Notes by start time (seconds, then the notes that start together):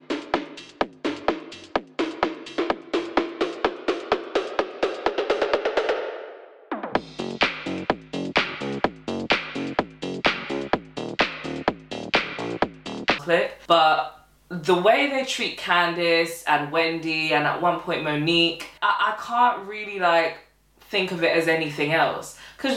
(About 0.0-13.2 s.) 0.10 F#1, snare, open hi-hat, shaker
0.22 closed hi-hat, shaker
0.34 kick, snare, closed hi-hat, shaker
0.46 closed hi-hat
0.57 F#1, open hi-hat, shaker
0.69 closed hi-hat, shaker
0.81 F#1, kick, closed hi-hat, shaker
0.93 closed hi-hat
1.05 F#1, snare, open hi-hat, shaker
1.16 closed hi-hat, shaker
1.28 kick, snare, closed hi-hat, shaker
1.40 closed hi-hat
1.52 F#1, open hi-hat, shaker
1.64 closed hi-hat, shaker
1.75 kick, closed hi-hat, shaker
1.87 closed hi-hat
1.99 F#1, snare, open hi-hat, shaker
2.11 closed hi-hat, shaker
2.23 kick, snare, closed hi-hat, shaker
2.35 closed hi-hat
2.46 F#1, open hi-hat, shaker
2.58 snare, closed hi-hat, shaker
2.70 F#1, kick, closed hi-hat, shaker
2.82 closed hi-hat
2.93 F#1, snare, open hi-hat, shaker
3.05 closed hi-hat, shaker
3.17 kick, snare, closed hi-hat, shaker
3.29 closed hi-hat
3.41 D#1, snare, open hi-hat, shaker
3.53 closed hi-hat, shaker
3.64 kick, snare, closed hi-hat, shaker
3.76 closed hi-hat
3.88 D#1, snare, open hi-hat, shaker
4.00 closed hi-hat, shaker
4.12 kick, snare, closed hi-hat, shaker
4.24 closed hi-hat
4.35 D#1, snare, open hi-hat, shaker
4.47 closed hi-hat, shaker
4.59 D#1, kick, snare, closed hi-hat, shaker
4.71 closed hi-hat
4.83 D#1, snare, open hi-hat, shaker
4.94 closed hi-hat, shaker
5.06 kick, snare, closed hi-hat, shaker
5.18 snare, closed hi-hat
5.30 D#1, snare, open hi-hat, shaker
5.42 snare, closed hi-hat, shaker
5.53 kick, snare, closed hi-hat, shaker
5.65 snare, closed hi-hat
5.77 D#1, snare, open hi-hat, shaker
5.89 snare, closed hi-hat, shaker
6.71 high tom
6.83 mid tom
6.95 kick, closed hi-hat, crash, shaker
7.07 closed hi-hat
7.19 F#1, open hi-hat, shaker
7.31 closed hi-hat, shaker
7.42 kick, clap, closed hi-hat
7.54 closed hi-hat
7.66 F#1, open hi-hat, shaker
7.78 closed hi-hat, shaker
7.90 kick, closed hi-hat, shaker
8.02 closed hi-hat
8.13 F#1, open hi-hat, shaker
8.25 closed hi-hat, shaker
8.37 F#1, kick, clap, closed hi-hat, shaker
8.49 closed hi-hat
8.61 C#2, open hi-hat, shaker
8.72 closed hi-hat, shaker
8.84 kick, closed hi-hat, shaker
8.96 closed hi-hat
9.08 F#1, open hi-hat, shaker
9.20 closed hi-hat, shaker
9.31 kick, clap, closed hi-hat
9.43 closed hi-hat
9.55 F#1, open hi-hat, shaker
9.67 closed hi-hat, shaker
9.79 kick, closed hi-hat, shaker
9.90 closed hi-hat
10.02 F#1, open hi-hat, shaker
10.14 closed hi-hat, shaker
10.26 F#1, kick, clap, closed hi-hat
10.38 closed hi-hat
10.50 C#2, open hi-hat, shaker
10.61 closed hi-hat, shaker
10.73 kick, closed hi-hat, shaker
10.85 closed hi-hat
10.97 D#1, open hi-hat, shaker
11.09 closed hi-hat, shaker
11.20 kick, clap, closed hi-hat, shaker
11.32 closed hi-hat
11.44 D#1, open hi-hat, shaker
11.56 closed hi-hat, shaker
11.68 kick, closed hi-hat, shaker
11.80 closed hi-hat
11.91 D#1, open hi-hat, shaker
12.03 closed hi-hat, shaker
12.15 D#1, kick, clap, closed hi-hat
12.27 closed hi-hat
12.38 A#1, open hi-hat, shaker
12.50 closed hi-hat, shaker
12.62 kick, closed hi-hat, shaker
12.74 closed hi-hat
12.86 D#1, open hi-hat, shaker
12.98 closed hi-hat, shaker
13.09 kick, clap, closed hi-hat, shaker